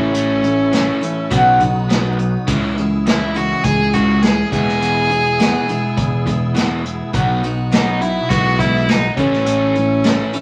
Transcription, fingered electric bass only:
Already playing: A1
1.31 B1
2.48 C#2
3.64 C#2
4.52 E2
5.97 E2
7.14 B1
8.30 B1
9.17 A1

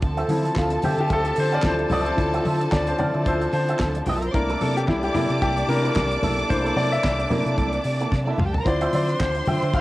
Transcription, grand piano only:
0.29 F3 C4 E4
0.56 F4
0.84 G4
1.00 G4
1.13 A4
1.40 C5
1.55 D5
1.64 F3 C4 E4 C5
1.93 D5
2.07 C5
2.17 F3 C4 E4
2.72 D5
2.88 C5
2.98 F3 C4 E4 D5
3.27 C5
3.53 C5
4.33 A3 A#3 D4 E4 A#4
4.61 A4
4.77 G4
4.88 E4
5.03 G4
5.14 E4
5.42 G4
5.68 A3 A#3 D4 E4 A#4
6.49 A3 A#3 D4 E4 C5
6.77 D5
6.92 E5
7.30 A3 A#3 D4 E4
8.65 F3 C4 E4 D5
8.95 D5
9.21 C5
9.47 G5
9.74 F5

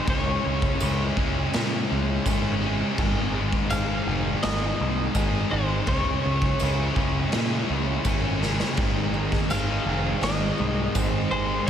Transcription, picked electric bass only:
0.07 C#2
0.46 C#2
0.82 C#2
1.17 C#2
1.56 A#2
1.91 C#2
2.26 G#1
2.98 G#1
3.72 G#1
4.07 F1
4.44 G#1
4.81 C2
5.16 G#1
5.53 G#1
5.88 C#2
6.26 C#2
6.62 C#2
6.96 C#2
7.35 A#2
7.70 C#2
8.06 G#1
8.78 G#1
9.51 G#1
9.86 F1
10.22 G#1
10.60 C2
10.96 G#1
11.32 G#1

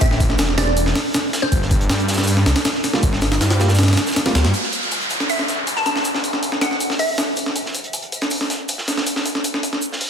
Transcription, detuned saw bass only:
0.01 A1
0.39 E1
1.52 G1
1.90 G2
2.46 C2
3.03 G1
3.41 G2
4.35 D2
4.45 G2

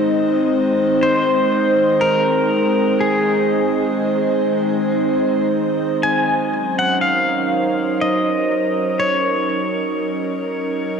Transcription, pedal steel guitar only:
1.03 C5
2.01 A#4
3.01 G#4
6.03 G#5
6.79 F#5
7.01 F5
8.02 D#5
9.00 C#5

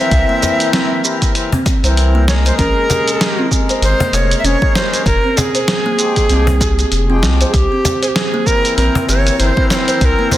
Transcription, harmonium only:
Already playing: E3 C4 A#4
1.03 E3 C4 A#4
1.33 E3 C4 A#4
1.83 E3 C4 A#4
2.26 G#3 A#4
3.49 G#3
3.53 A#4
4.43 G#3 C#4 A#4
4.61 G#3 C#4 A#4
5.97 F3 G#3 G4
6.28 F3 G#3 G4
7.08 F3 G#3 G4
8.45 E3 C4 A#4
9.38 E3 C4 A#4
9.55 E3 C4
9.59 A#4

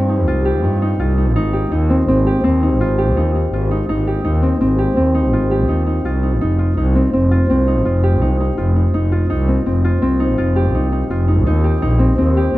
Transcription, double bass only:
Already playing: G2
0.27 C2
0.63 G2
0.99 C2
1.35 G#1
1.71 D#2
2.07 G#1
2.43 D#2
2.79 G#1
3.15 D#2
3.52 G#1
3.89 G#1
4.24 D#2
4.61 G#1
4.96 D#2
5.32 G#1
5.68 D#2
6.05 C2
6.41 F1
6.77 C2
7.14 F1
7.49 C2
7.85 F1
8.21 C2
8.57 F1
8.95 F1
9.31 C2
9.66 F1
10.01 C2
10.38 F1
10.74 C2
11.09 F1
11.46 D#2
11.82 A#1
12.18 D#2

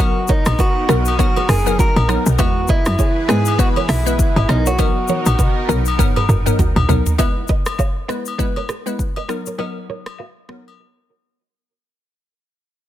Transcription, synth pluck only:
0.00 F#3 B3 D#4 A#4
0.89 F#3 B3 D#4 A#4
1.19 F#3 B3 D#4 A#4
1.66 F#3 B3 D#4 A#4
2.08 F#3 B3 D#4 A#4
2.38 G#3 B3 E4 B4
3.28 G#3 B3 E4 B4
3.58 G#3 B3 E4 B4
4.06 G#3 B3 E4 B4
4.49 F#3 B3 D#4 A#4
4.79 F#3 B3 D#4 A#4
5.68 F#3 B3 D#4 A#4
5.99 F#3 B3 D#4 A#4
6.46 F#3 B3 D#4 A#4
6.89 F#3 B3 D#4 A#4
7.18 G#3 B3 E4 B4
8.08 G#3 B3 E4 B4
8.38 G#3 B3 E4 B4
8.86 G#3 B3 E4 B4
9.28 F#3 B3 D#4 A#4
9.58 F#3 B3 D#4 A#4
10.49 F#3 B3 D#4 A#4

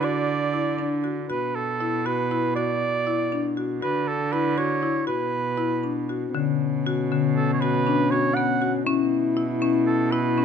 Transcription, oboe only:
0.04 D5
1.30 B4
1.56 A4
2.06 B4
2.56 D5
3.82 B4
4.08 A4
4.33 B4
4.58 C#5
5.07 B4
7.37 A4
7.54 C#5
7.61 B4
8.11 C#5
8.35 F#5
9.86 A4
10.12 B4

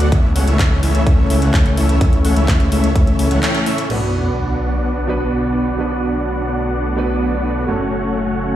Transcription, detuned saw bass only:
0.12 C#2
0.36 C#2
0.47 C#2
0.59 C#2
0.83 C#2
1.07 C#2
1.30 C#2
1.42 C#2
1.54 C#2
1.77 C#2
2.01 C#2
2.25 C#2
2.36 C#2
2.48 C#2
2.72 C#2
2.96 C#2
3.19 C#2
3.31 C#2
3.90 B1
7.68 F#1

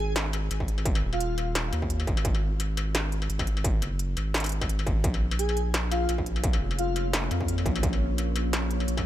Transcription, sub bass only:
Already playing: G#1
0.51 G#1
1.03 D#1
1.73 D#2
2.08 G#1
2.25 G#1
3.30 G#1
3.82 F#1
4.17 G#1
4.87 G#1
5.04 A#1
6.09 A#1
6.61 F1
7.31 F2
7.66 A#1
7.83 A#1
8.88 A#1

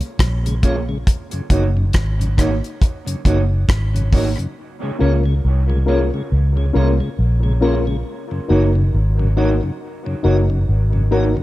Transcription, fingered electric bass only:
0.19 A#1
1.51 F#1
1.95 G#1
3.26 F#1
3.69 G#1
5.01 C#2
5.45 C2
6.32 C#2
6.75 C2
7.19 A#1
8.50 F#1
8.94 G#1
10.25 F#1
10.69 G#1

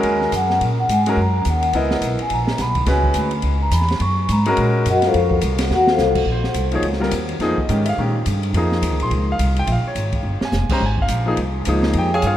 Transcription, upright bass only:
0.04 D#2
0.32 F#2
0.61 A#2
0.89 G#2
1.17 F#2
1.46 D#2
1.73 C#2
2.01 B1
2.19 muted upright bass stroke
2.31 A#1
2.59 B1
2.86 C#2
3.15 D2
3.43 C#2
3.71 E2
4.00 F#2
4.29 G#2
4.58 A#2
4.86 F#2
5.14 F2
5.42 C2
5.70 D#2
5.98 C2
6.25 A#1
6.54 C2
6.82 C#2
7.12 D#2
7.39 F2
7.57 muted upright bass stroke
7.69 G#2
7.98 A#2
8.26 G2
8.53 F2
8.82 D#2
8.91 C#2
9.01 A#1
9.11 C#2
9.39 C2
9.67 A#1
9.84 muted upright bass stroke
9.95 G#1
10.23 G1
10.41 muted upright bass stroke
10.52 F1
10.69 muted upright bass stroke
10.80 G#1
11.08 A#1
11.37 C2
11.67 C#2
11.94 F2
12.23 G2

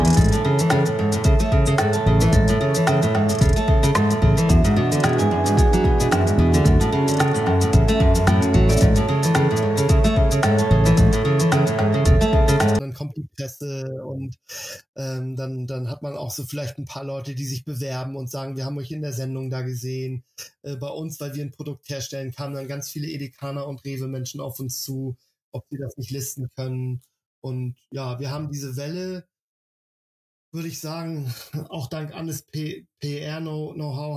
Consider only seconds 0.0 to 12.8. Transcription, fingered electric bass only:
Already playing: E2
0.17 A1
2.06 A1
2.32 A1
3.41 E1
4.22 A1
4.49 E2
6.37 E2
6.65 D2
7.73 A1
8.27 F#2
8.54 A1
8.81 A1
10.70 A1
10.98 A1
12.06 E1

